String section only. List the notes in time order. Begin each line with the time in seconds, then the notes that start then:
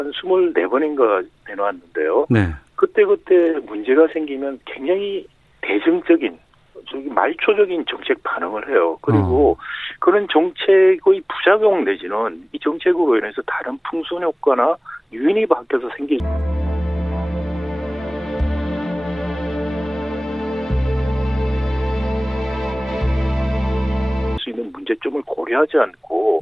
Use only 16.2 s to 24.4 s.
Already playing: F3 E4
16.43 A3 C4 D4
16.47 A4
20.70 G3
21.43 E4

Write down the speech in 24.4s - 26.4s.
수 있는 문제점을 고려하지 않고